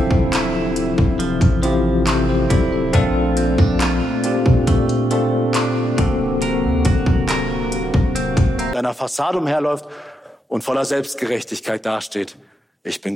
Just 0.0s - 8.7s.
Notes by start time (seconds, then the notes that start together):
Already playing: D1 C3 D3 F3 C4 E4 F4 A4 E5
0.11 kick
0.32 E4, clap, closed hi-hat
0.76 closed hi-hat
0.98 D1, kick
1.19 F3, closed hi-hat
1.41 A1, kick, closed hi-hat
1.63 F3 C4 E4 F4 G4, closed hi-hat
2.06 C4 E4 A4, clap, closed hi-hat
2.29 G4 C5
2.50 D1 E4 A4 D5, kick, closed hi-hat
2.72 A4 E5
2.93 A#1 A#2 A3 C4 D4 F4 A4, kick, closed hi-hat
3.37 C4, closed hi-hat
3.58 A#1 D4, kick
3.80 F4, clap, closed hi-hat
4.24 C4 D4 F4 G4, closed hi-hat
4.46 A#2, kick
4.67 A3, kick, closed hi-hat
4.89 closed hi-hat
5.11 A3 C4 D4 F4 A4, closed hi-hat
5.54 D4, clap, closed hi-hat
5.97 D1 C3 D3 A#3 C4 F#4 A4, kick, closed hi-hat
6.42 D3 A#4, closed hi-hat
6.64 D2
6.85 D1 F#4, kick, closed hi-hat
7.06 kick
7.29 A#4, clap, closed hi-hat
7.72 closed hi-hat
7.94 D1, kick
8.15 C4, closed hi-hat
8.37 D1, kick, closed hi-hat
8.59 C4 E5 A#5, closed hi-hat